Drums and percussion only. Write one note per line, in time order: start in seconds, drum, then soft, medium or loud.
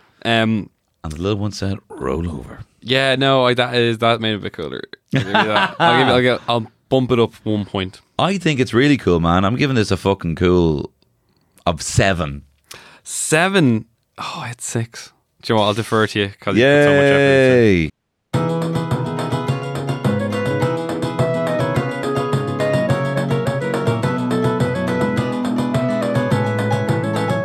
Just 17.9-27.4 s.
18.34 pandeiro medium
18.49 pandeiro soft
18.62 pandeiro medium
18.75 pandeiro medium
18.91 pandeiro medium
19.06 pandeiro soft
19.19 pandeiro medium
19.32 pandeiro medium
19.48 pandeiro medium
19.63 pandeiro soft
19.75 pandeiro medium
19.89 pandeiro medium
20.04 pandeiro medium
20.19 pandeiro soft
20.32 pandeiro medium
20.46 pandeiro soft
20.62 pandeiro medium
20.77 pandeiro soft
20.89 pandeiro medium
21.02 pandeiro medium
21.19 pandeiro medium
21.34 pandeiro soft
21.47 pandeiro medium
21.60 pandeiro medium
21.76 pandeiro medium
21.91 pandeiro soft
22.03 pandeiro medium
22.16 pandeiro medium
22.33 pandeiro medium
22.47 pandeiro soft
22.60 pandeiro medium
22.73 pandeiro medium
22.90 pandeiro medium
23.05 pandeiro soft
23.17 pandeiro medium
23.31 pandeiro medium
23.47 pandeiro medium
23.61 pandeiro soft
23.74 pandeiro medium
23.87 pandeiro medium
24.03 pandeiro medium
24.18 pandeiro soft
24.31 pandeiro medium
24.44 pandeiro medium
24.60 pandeiro medium
24.75 pandeiro soft
24.88 pandeiro medium
25.01 pandeiro medium
25.17 pandeiro medium
25.32 pandeiro soft
25.45 pandeiro medium
25.58 pandeiro medium
25.74 pandeiro medium
25.90 pandeiro soft
26.02 pandeiro medium
26.15 pandeiro medium
26.31 pandeiro medium
26.46 pandeiro soft
26.59 pandeiro medium
26.72 pandeiro medium
26.88 pandeiro medium
27.04 pandeiro soft
27.16 pandeiro medium
27.29 pandeiro medium